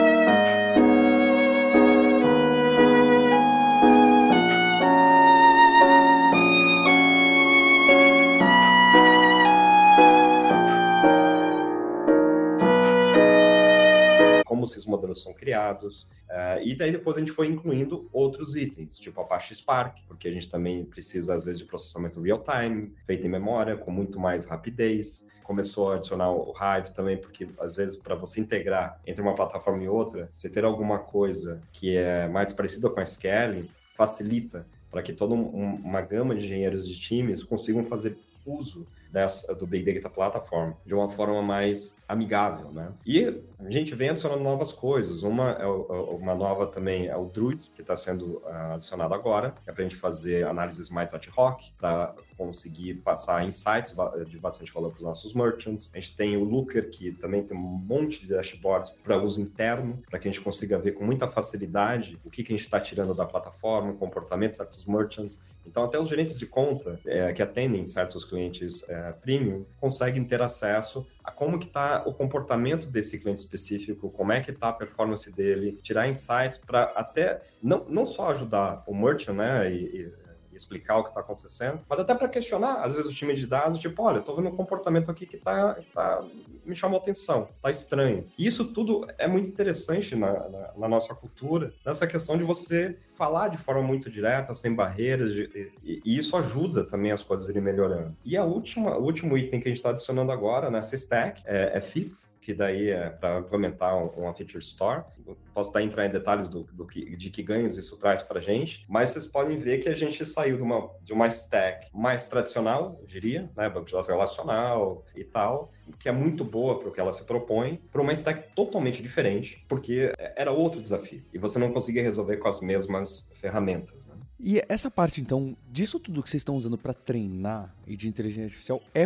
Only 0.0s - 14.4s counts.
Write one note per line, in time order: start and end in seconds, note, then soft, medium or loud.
0.00 0.30 G2 soft
0.00 0.30 A#3 soft
0.00 0.30 D#4 soft
0.00 0.30 A#4 soft
0.00 0.29 E5 medium
0.27 0.75 G#2 soft
0.27 0.78 D#5 soft
0.75 1.70 B3 soft
0.75 1.70 D#4 soft
0.75 1.70 G#4 soft
0.75 2.24 C#5 medium
1.74 2.20 B3 soft
1.74 2.20 D#4 soft
1.74 2.21 G#4 soft
2.24 2.77 D#2 soft
2.24 3.33 B4 medium
2.77 3.78 B3 soft
2.77 3.78 D#4 soft
2.77 3.78 G#4 soft
3.31 4.34 G#5 soft
3.82 4.27 B3 soft
3.82 4.27 D#4 soft
3.82 4.27 G#4 soft
4.30 4.79 A#1 soft
4.30 4.83 F#5 medium
4.80 5.78 C#4 soft
4.80 5.78 F#4 soft
4.80 5.78 C#5 soft
4.80 6.33 A#5 medium
5.80 6.28 C#4 soft
5.80 6.29 F#4 soft
5.80 6.29 C#5 soft
6.32 6.83 A#1 soft
6.32 6.87 D#6 medium
6.85 7.84 C#4 soft
6.85 7.85 F#4 soft
6.85 7.85 C#5 soft
6.85 8.40 C#6 medium
7.88 8.36 C#4 soft
7.88 8.37 F#4 soft
7.88 8.36 C#5 soft
8.40 8.91 B1 soft
8.40 9.47 B5 medium
8.93 9.93 D#4 soft
8.93 9.93 F#4 soft
8.93 9.93 B4 soft
9.46 10.42 G#5 medium
9.97 10.45 D#4 soft
9.97 10.45 F#4 soft
9.97 10.45 B4 soft
10.44 10.51 G#5 soft
10.50 11.00 A#1 soft
10.50 11.54 G5 soft
11.03 12.04 D#4 soft
11.03 12.04 A#4 soft
11.03 12.04 C#5 soft
12.07 12.56 D#4 soft
12.07 12.57 A#4 soft
12.07 12.57 C#5 soft
12.61 13.12 B1 soft
12.61 13.16 B4 medium
13.14 14.14 D#4 soft
13.14 14.14 G#4 soft
13.14 14.14 B4 soft
13.14 14.43 D#5 medium
14.19 14.43 D#4 soft
14.19 14.43 G#4 soft
14.19 14.43 B4 soft